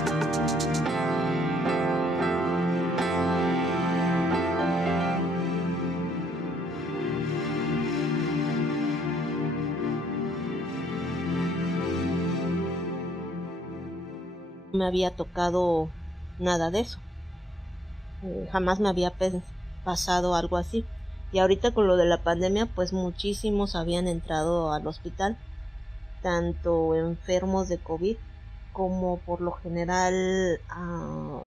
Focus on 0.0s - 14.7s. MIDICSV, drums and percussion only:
0, 0, Header, 1, 2, 480
1, 0, Start_track
1, 0, Key_signature, -1, "major"
1, 0, Tempo, 500000
1, 14145, End_track
2, 0, Start_track
2, 0, Title_t, "Drums"
2, 66, Note_on_c, 9, 37, 88
2, 67, Note_on_c, 9, 82, 91
2, 162, Note_off_c, 9, 37, 0
2, 163, Note_off_c, 9, 82, 0
2, 205, Note_on_c, 9, 37, 79
2, 211, Note_on_c, 9, 82, 42
2, 301, Note_off_c, 9, 37, 0
2, 307, Note_off_c, 9, 82, 0
2, 321, Note_on_c, 9, 82, 75
2, 417, Note_off_c, 9, 82, 0
2, 463, Note_on_c, 9, 82, 57
2, 559, Note_off_c, 9, 82, 0
2, 577, Note_on_c, 9, 82, 83
2, 673, Note_off_c, 9, 82, 0
2, 714, Note_on_c, 9, 82, 50
2, 810, Note_off_c, 9, 82, 0
2, 14145, End_track
0, 0, End_of_file